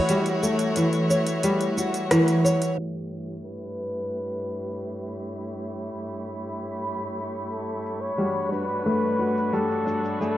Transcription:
0.00 0.76 E3 medium
0.00 0.42 A3 medium
0.00 2.75 A3 medium
0.00 2.74 E4 medium
0.00 1.76 F#4 medium
0.00 2.75 F#4 medium
0.00 1.09 C#5 medium
0.00 2.75 C#5 medium
0.09 1.43 G3 medium
0.09 closed hi-hat medium
0.09 shaker soft
0.26 closed hi-hat soft
0.26 shaker soft
0.43 3.36 A3 medium
0.43 shaker medium
0.59 closed hi-hat soft
0.59 shaker soft
0.76 2.11 E3 medium
0.76 closed hi-hat medium
0.76 shaker soft
0.93 closed hi-hat soft
0.93 shaker soft
1.10 2.44 C#5 medium
1.10 shaker medium
1.27 closed hi-hat soft
1.27 shaker soft
1.43 3.36 G3 medium
1.43 closed hi-hat medium
1.43 shaker soft
1.61 closed hi-hat soft
1.61 shaker soft
1.77 2.85 F#4 medium
1.77 shaker medium
1.94 closed hi-hat soft
1.94 shaker soft
2.11 3.36 E3 medium
2.11 cross-stick medium
2.11 closed hi-hat medium
2.11 shaker soft
2.28 closed hi-hat soft
2.28 shaker soft
2.45 3.35 C#5 medium
2.45 shaker medium
2.62 closed hi-hat soft
2.62 shaker soft
2.79 8.14 G2 medium
2.79 10.37 A3 medium
2.79 8.14 E4 medium
2.79 8.14 G4 medium
2.79 10.37 C#5 medium
2.79 10.37 B5 medium
3.13 shaker medium
3.45 5.10 B4 loud
4.48 shaker medium
4.82 shaker soft
5.16 shaker medium
5.33 shaker soft
5.50 shaker soft
5.67 shaker soft
5.83 shaker medium
6.00 shaker soft
6.17 shaker soft
6.34 shaker soft
6.51 shaker medium
6.68 shaker soft
6.85 shaker soft
7.01 shaker soft
7.19 shaker medium
7.35 shaker soft
7.51 8.02 A4 medium
7.51 shaker soft
7.69 shaker soft
7.86 shaker medium
8.01 8.52 C#5 medium
8.01 shaker soft
8.18 10.37 G2 medium
8.18 9.52 G3 medium
8.18 10.37 D4 medium
8.18 10.37 F#4 medium
8.18 9.18 F#4 medium
8.18 shaker soft
8.37 shaker soft
8.52 9.85 D4 soft
8.52 9.55 B4 medium
8.52 shaker medium
8.70 shaker soft
8.86 10.20 A3 medium
8.86 shaker soft
9.04 shaker soft
9.19 10.37 F#4 medium
9.37 shaker medium
9.53 10.37 G3 medium
9.53 10.20 A4 medium
9.53 shaker soft
9.71 shaker soft
9.87 10.37 D4 medium
9.87 shaker medium
10.05 shaker soft
10.21 10.37 A3 medium
10.21 10.37 A4 medium
10.21 shaker soft

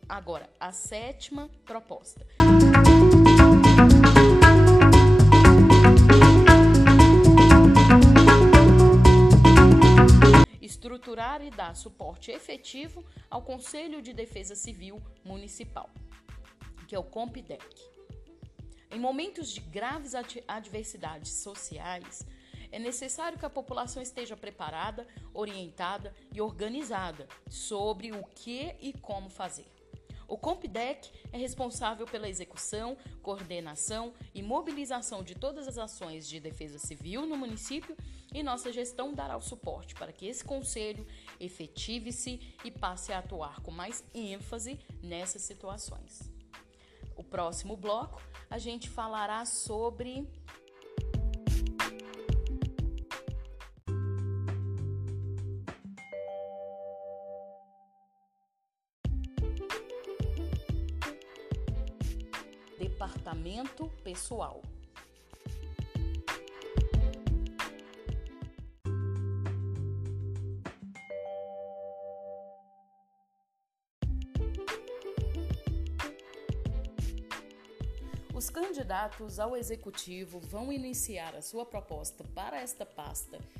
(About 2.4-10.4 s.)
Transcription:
2.40 2.68 A1 medium
2.40 2.55 E4 medium
2.40 2.60 E4 medium
2.48 high conga medium
2.48 maracas soft
2.60 2.86 C#4 medium
2.60 maracas medium
2.73 3.07 A1 medium
2.73 2.95 C#4 medium
2.73 maracas soft
2.85 3.01 E4 medium
2.85 kick medium
2.85 snare medium
2.85 low agogo medium
2.85 maracas medium
2.99 3.13 F#4 medium
2.99 maracas soft
3.11 3.56 A1 medium
3.11 3.38 E4 medium
3.11 low conga medium
3.11 maracas medium
3.25 snare medium
3.25 low agogo medium
3.25 maracas soft
3.37 3.60 C#4 medium
3.37 3.52 E4 medium
3.37 kick medium
3.37 snare soft
3.37 high conga medium
3.37 maracas medium
3.52 3.77 C#4 medium
3.52 high conga medium
3.52 maracas soft
3.63 3.86 A1 medium
3.63 snare medium
3.63 low agogo medium
3.63 maracas medium
3.77 3.90 B3 medium
3.77 3.99 B3 medium
3.77 high conga medium
3.77 maracas soft
3.90 4.33 A1 medium
3.90 4.03 C#4 medium
3.90 kick medium
3.90 maracas medium
4.04 4.14 C#4 medium
4.04 snare medium
4.15 4.37 C#4 medium
4.15 4.29 G#4 medium
4.15 snare medium
4.15 low conga medium
4.15 low agogo medium
4.15 maracas medium
4.29 4.42 F#4 medium
4.29 maracas soft
4.42 4.74 G#1 medium
4.42 4.55 E4 medium
4.42 4.63 E4 medium
4.42 kick loud
4.42 snare medium
4.42 low agogo medium
4.42 maracas medium
4.55 4.66 F#4 medium
4.55 maracas soft
4.67 4.80 F#4 medium
4.67 maracas medium
4.81 5.12 G#1 medium
4.81 5.02 C#4 medium
4.81 4.92 E4 medium
4.81 maracas soft
4.92 5.18 F#4 medium
4.92 kick medium
4.92 snare medium
4.92 low agogo medium
4.92 maracas medium
5.07 maracas soft
5.19 5.62 G#1 medium
5.19 low conga medium
5.19 maracas medium
5.32 5.44 E4 medium
5.32 snare medium
5.32 low agogo medium
5.32 maracas soft
5.45 5.65 C#4 medium
5.45 5.58 F#4 medium
5.45 kick medium
5.45 high conga medium
5.45 maracas medium
5.58 5.70 E4 medium
5.58 high conga medium
5.58 maracas soft
5.70 5.91 G#1 medium
5.70 5.95 F#4 medium
5.70 snare medium
5.70 low agogo medium
5.70 maracas medium
5.84 6.05 B3 medium
5.84 high conga medium
5.84 maracas soft
5.96 6.39 G#1 medium
5.96 kick medium
5.96 maracas medium
6.09 6.20 C#4 medium
6.09 6.21 G#4 medium
6.09 snare medium
6.21 6.43 C#4 medium
6.21 6.35 E4 medium
6.21 snare medium
6.21 low conga medium
6.21 low agogo medium
6.21 maracas medium
6.36 6.47 F#4 medium
6.36 maracas soft
6.47 6.81 A1 medium
6.47 6.68 E4 medium
6.47 6.73 E4 medium
6.47 kick loud
6.47 snare medium
6.47 low agogo medium
6.47 maracas medium
6.63 maracas soft
6.74 6.99 C#4 medium
6.74 maracas medium
6.86 7.18 A1 medium
6.86 7.08 C#4 medium
6.86 snare soft
6.86 maracas soft
6.99 7.12 E4 medium
6.99 kick medium
6.99 snare medium
6.99 low agogo medium
6.99 maracas medium
7.13 7.25 F#4 medium
7.13 maracas soft
7.24 7.67 A1 medium
7.24 7.49 E4 medium
7.24 low conga medium
7.24 maracas medium
7.37 snare medium
7.37 low agogo medium
7.37 maracas soft
7.49 7.72 C#4 medium
7.49 7.64 E4 medium
7.49 kick medium
7.49 high conga medium
7.49 maracas medium
7.63 7.89 C#4 medium
7.63 high conga medium
7.63 maracas soft
7.75 7.97 A1 medium
7.75 snare medium
7.75 low agogo medium
7.75 maracas medium
7.89 8.01 B3 medium
7.89 8.11 B3 medium
7.89 high conga medium
7.89 maracas soft
8.02 8.45 A1 medium
8.02 8.15 C#4 medium
8.02 kick medium
8.02 maracas medium
8.16 8.26 C#4 medium
8.16 8.27 E4 medium
8.16 snare medium
8.27 8.49 C#4 medium
8.27 8.40 G#4 medium
8.27 snare medium
8.27 low agogo medium
8.27 maracas medium
8.41 8.53 F#4 medium
8.41 maracas soft
8.53 8.86 B1 medium
8.53 8.75 D4 medium
8.53 8.66 E4 medium
8.53 kick medium
8.53 snare medium
8.53 low agogo medium
8.53 maracas medium
8.66 8.78 F#4 medium
8.66 high conga medium
8.66 maracas soft
8.79 8.93 F#4 medium
8.79 maracas medium
8.92 9.24 B1 medium
8.92 maracas soft
9.05 9.30 F#4 medium
9.05 kick medium
9.05 snare medium
9.05 low agogo medium
9.05 maracas medium
9.18 maracas soft
9.30 9.73 B1 medium
9.30 high conga medium
9.30 low conga medium
9.30 maracas medium
9.44 9.56 E4 medium
9.44 snare medium
9.44 low agogo medium
9.44 maracas soft
9.56 9.78 C#4 medium
9.56 9.70 F#4 medium
9.56 kick medium
9.56 snare soft
9.56 high conga medium
9.56 maracas medium
9.71 9.82 E4 medium
9.71 high conga medium
9.71 maracas soft
9.82 10.04 B1 medium
9.82 10.08 F#4 medium
9.82 snare medium
9.82 low agogo medium
9.82 maracas medium
9.96 10.18 B3 medium
9.96 high conga medium
9.96 low conga medium
9.96 maracas soft
10.08 10.44 B1 medium
10.08 kick medium
10.08 maracas medium
10.22 10.32 C#4 medium
10.22 10.34 G#4 medium
10.22 snare medium
10.22 maracas soft
10.34 10.44 C#4 medium
10.34 10.44 E4 medium
10.34 snare medium
10.34 low conga medium
10.34 low agogo medium
10.34 maracas medium

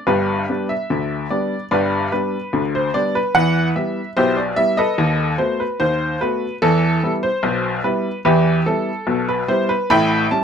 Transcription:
0.07 0.42 G1 medium
0.07 0.42 G2 medium
0.07 0.48 D4 medium
0.07 0.66 G4 medium
0.07 0.66 B4 medium
0.49 0.72 G3 soft
0.49 0.72 B3 soft
0.49 0.72 D4 soft
0.69 1.28 E5 medium
0.90 1.25 D2 medium
0.90 1.25 D3 medium
1.30 1.53 G3 soft
1.30 1.53 B3 soft
1.30 1.54 D4 soft
1.30 1.63 D5 medium
1.71 2.06 G1 medium
1.71 2.06 G2 medium
1.71 2.10 G4 medium
1.71 2.10 B4 medium
1.71 2.10 D5 medium
2.12 2.35 G3 soft
2.12 2.35 B3 soft
2.12 2.35 D4 soft
2.12 2.61 B4 medium
2.53 2.88 D2 medium
2.53 2.88 D3 medium
2.75 2.95 C5 medium
2.94 3.17 G3 soft
2.94 3.17 B3 soft
2.94 3.17 D4 soft
2.94 3.15 D5 medium
3.15 3.34 B4 medium
3.35 3.70 E2 medium
3.35 3.70 E3 medium
3.35 3.74 B4 medium
3.35 3.68 F#5 loud
3.76 3.98 G3 soft
3.76 3.99 B3 soft
3.76 3.99 E4 soft
3.76 4.09 E5 medium
4.17 4.52 B1 medium
4.17 4.52 B2 medium
4.17 4.36 E4 medium
4.17 4.36 G4 medium
4.17 4.37 C5 medium
4.37 4.57 D5 medium
4.56 4.80 G3 soft
4.56 4.80 B3 soft
4.56 4.80 E4 soft
4.56 4.77 E5 medium
4.77 5.36 A4 medium
4.77 5.35 B4 medium
4.77 5.27 D#5 medium
4.98 5.33 D#2 medium
4.98 5.33 D#3 medium
5.38 5.61 A3 soft
5.38 5.61 B3 soft
5.38 5.62 F#4 soft
5.38 5.59 C5 medium
5.60 5.80 B4 medium
5.80 6.15 D#2 medium
5.80 6.15 D#3 medium
5.80 6.19 C5 medium
6.21 6.44 A3 soft
6.21 6.44 B3 soft
6.21 6.45 F#4 medium
6.21 6.54 B4 medium
6.62 6.97 E2 medium
6.62 6.97 E3 medium
6.62 7.11 A4 loud
7.03 7.25 G3 soft
7.03 7.26 B3 soft
7.03 7.26 E4 soft
7.23 7.72 C5 medium
7.43 7.78 B1 medium
7.43 7.78 B2 medium
7.84 8.07 G3 soft
7.84 8.07 B3 soft
7.84 8.07 E4 soft
7.84 8.17 B4 medium
8.25 8.60 E2 medium
8.25 8.60 E3 medium
8.25 8.64 E4 medium
8.25 8.64 G4 medium
8.25 8.58 B4 medium
8.66 8.89 G3 soft
8.66 8.89 B3 soft
8.66 8.89 E4 soft
8.66 9.24 A4 medium
9.07 9.42 B1 medium
9.07 9.42 B2 medium
9.29 9.49 B4 medium
9.48 9.71 G3 medium
9.48 9.71 B3 soft
9.48 9.71 E4 medium
9.48 9.69 C5 medium
9.69 9.89 B4 medium
9.90 10.24 A1 medium
9.90 10.24 A2 medium
9.90 10.28 E5 medium
9.90 10.28 G5 medium
9.90 10.22 B5 loud
10.31 10.43 G3 soft
10.31 10.43 C#4 soft
10.31 10.43 E4 soft
10.31 10.43 A5 medium

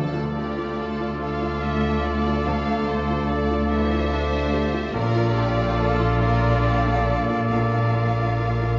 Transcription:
0.00 2.42 D2 medium
0.00 4.89 D2 medium
0.00 1.17 D3 loud
0.00 4.90 A3 medium
0.00 4.89 D4 medium
0.00 3.66 F4 medium
0.00 0.35 A4 medium
0.00 4.89 A4 medium
0.00 1.17 D5 medium
0.00 4.90 D5 medium
0.00 4.89 F5 medium
0.14 0.50 F4 medium
0.35 0.80 G4 medium
0.35 0.71 A4 medium
0.57 0.92 F4 medium
0.80 1.13 A4 medium
0.80 1.22 A4 medium
1.00 1.33 F4 medium
1.21 1.55 A4 medium
1.21 3.67 A4 medium
1.21 1.62 F5 medium
1.42 1.75 F4 medium
1.63 1.96 A4 medium
1.63 2.05 E5 medium
1.85 2.18 A3 medium
2.05 2.39 A4 medium
2.05 2.47 D5 medium
2.27 2.59 F4 medium
2.46 4.90 D2 medium
2.46 2.88 F5 medium
2.68 3.01 A3 medium
2.88 3.22 A4 medium
2.88 3.29 C5 medium
3.09 3.42 F4 medium
3.28 3.63 A4 medium
3.28 3.70 D5 medium
3.51 3.83 F4 medium
3.70 4.11 E3 loud
3.70 4.04 A4 medium
3.70 4.94 C5 medium
3.70 4.93 E5 medium
3.94 4.25 F4 medium
4.12 4.53 D4 medium
4.12 4.45 A4 medium
4.33 4.65 A3 medium
4.53 4.94 G4 medium
4.53 4.86 A4 medium
4.74 4.94 F4 medium
4.93 7.47 A#1 medium
4.93 8.79 A#1 loud
4.93 8.79 A#2 loud
4.93 8.79 A#3 loud
4.93 8.79 D4 medium
4.93 7.50 F4 loud
4.93 8.79 A4 medium
4.93 5.35 A#4 loud
4.93 6.19 D5 loud
4.93 8.79 D5 medium
4.93 8.79 F5 loud
5.15 5.49 F4 medium
5.35 5.78 G4 medium
5.35 5.70 A4 medium
5.57 5.91 D5 medium
5.77 6.20 A4 medium
5.77 6.12 A4 medium
6.00 6.20 F4 medium
6.19 6.56 F4 medium
6.19 6.62 A#4 medium
6.19 7.48 D5 medium
6.43 6.77 D5 medium
6.63 7.07 G4 medium
6.63 6.99 A4 medium
6.86 7.20 D4 medium
7.07 7.42 A4 medium
7.07 7.51 A4 medium
7.29 7.64 F4 medium
7.50 8.79 A#1 medium
7.50 8.79 F4 medium
7.50 8.79 A#4 medium
7.50 8.79 F5 medium
7.75 8.09 D4 soft
7.95 8.30 F4 medium
8.18 8.53 D5 medium
8.39 8.60 F4 soft
8.62 8.79 F4 soft

